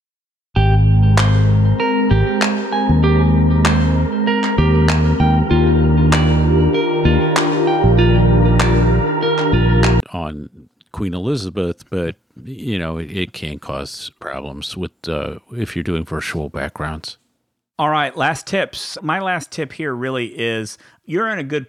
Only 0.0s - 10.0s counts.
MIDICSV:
0, 0, Header, 1, 6, 480
1, 0, Start_track
1, 0, Tempo, 618557
1, 438, Time_signature, 4, 2, 24, 8
1, 7762, End_track
2, 0, Start_track
2, 0, Title_t, "Synth texture"
2, 0, Program_c, 0, 99
2, 431, Note_on_c, 0, 70, 81
2, 433, Note_on_c, 0, 82, 79
2, 7762, Note_off_c, 0, 70, 0
2, 7762, Note_off_c, 0, 82, 0
2, 7762, End_track
3, 0, Start_track
3, 0, Title_t, "Clean electric guitar"
3, 0, Program_c, 1, 27
3, 436, Note_on_c, 1, 67, 86
3, 573, Note_off_c, 1, 67, 0
3, 918, Note_on_c, 1, 72, 65
3, 1147, Note_off_c, 1, 72, 0
3, 1395, Note_on_c, 1, 70, 87
3, 1614, Note_off_c, 1, 70, 0
3, 1635, Note_on_c, 1, 67, 81
3, 1854, Note_off_c, 1, 67, 0
3, 2115, Note_on_c, 1, 80, 65
3, 2253, Note_off_c, 1, 80, 0
3, 2356, Note_on_c, 1, 67, 90
3, 2493, Note_off_c, 1, 67, 0
3, 2837, Note_on_c, 1, 72, 63
3, 3066, Note_off_c, 1, 72, 0
3, 3316, Note_on_c, 1, 70, 89
3, 3535, Note_off_c, 1, 70, 0
3, 3555, Note_on_c, 1, 67, 85
3, 3774, Note_off_c, 1, 67, 0
3, 4035, Note_on_c, 1, 79, 63
3, 4173, Note_off_c, 1, 79, 0
3, 4273, Note_on_c, 1, 65, 89
3, 4412, Note_off_c, 1, 65, 0
3, 4758, Note_on_c, 1, 74, 65
3, 4987, Note_off_c, 1, 74, 0
3, 5233, Note_on_c, 1, 70, 88
3, 5453, Note_off_c, 1, 70, 0
3, 5473, Note_on_c, 1, 65, 84
3, 5693, Note_off_c, 1, 65, 0
3, 5955, Note_on_c, 1, 79, 62
3, 6093, Note_off_c, 1, 79, 0
3, 6196, Note_on_c, 1, 65, 89
3, 6333, Note_off_c, 1, 65, 0
3, 6679, Note_on_c, 1, 74, 65
3, 6907, Note_off_c, 1, 74, 0
3, 7159, Note_on_c, 1, 70, 92
3, 7376, Note_off_c, 1, 70, 0
3, 7398, Note_on_c, 1, 65, 86
3, 7616, Note_off_c, 1, 65, 0
3, 7762, End_track
4, 0, Start_track
4, 0, Title_t, "Analog synth pad"
4, 0, Program_c, 2, 89
4, 433, Note_on_c, 2, 56, 69
4, 434, Note_on_c, 2, 60, 69
4, 4005, Note_off_c, 2, 56, 0
4, 4005, Note_off_c, 2, 60, 0
4, 4030, Note_on_c, 2, 51, 76
4, 4031, Note_on_c, 2, 62, 74
4, 4031, Note_on_c, 2, 65, 65
4, 4031, Note_on_c, 2, 67, 80
4, 7762, Note_off_c, 2, 51, 0
4, 7762, Note_off_c, 2, 62, 0
4, 7762, Note_off_c, 2, 65, 0
4, 7762, Note_off_c, 2, 67, 0
4, 7762, End_track
5, 0, Start_track
5, 0, Title_t, "Fingered electric bass"
5, 0, Program_c, 3, 33
5, 438, Note_on_c, 3, 32, 78
5, 1334, Note_off_c, 3, 32, 0
5, 1637, Note_on_c, 3, 32, 71
5, 1720, Note_off_c, 3, 32, 0
5, 2245, Note_on_c, 3, 39, 70
5, 3133, Note_off_c, 3, 39, 0
5, 3556, Note_on_c, 3, 39, 87
5, 3973, Note_off_c, 3, 39, 0
5, 4034, Note_on_c, 3, 39, 80
5, 4196, Note_off_c, 3, 39, 0
5, 4275, Note_on_c, 3, 39, 84
5, 5172, Note_off_c, 3, 39, 0
5, 5472, Note_on_c, 3, 39, 74
5, 5557, Note_off_c, 3, 39, 0
5, 6082, Note_on_c, 3, 34, 72
5, 6971, Note_off_c, 3, 34, 0
5, 7394, Note_on_c, 3, 34, 88
5, 7762, Note_off_c, 3, 34, 0
5, 7762, End_track
6, 0, Start_track
6, 0, Title_t, "Drums"
6, 915, Note_on_c, 9, 39, 90
6, 993, Note_off_c, 9, 39, 0
6, 1876, Note_on_c, 9, 39, 94
6, 1954, Note_off_c, 9, 39, 0
6, 2835, Note_on_c, 9, 39, 91
6, 2912, Note_off_c, 9, 39, 0
6, 3443, Note_on_c, 9, 39, 27
6, 3520, Note_off_c, 9, 39, 0
6, 3796, Note_on_c, 9, 39, 88
6, 3873, Note_off_c, 9, 39, 0
6, 4756, Note_on_c, 9, 39, 90
6, 4833, Note_off_c, 9, 39, 0
6, 5715, Note_on_c, 9, 39, 95
6, 5793, Note_off_c, 9, 39, 0
6, 6674, Note_on_c, 9, 39, 90
6, 6752, Note_off_c, 9, 39, 0
6, 7282, Note_on_c, 9, 39, 26
6, 7360, Note_off_c, 9, 39, 0
6, 7635, Note_on_c, 9, 39, 83
6, 7713, Note_off_c, 9, 39, 0
6, 7762, End_track
0, 0, End_of_file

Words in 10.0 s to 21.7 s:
on Queen Elizabeth, but you know it, it can cause problems with uh, if you're doing virtual backgrounds. All right, last tips. My last tip here really is you're in a good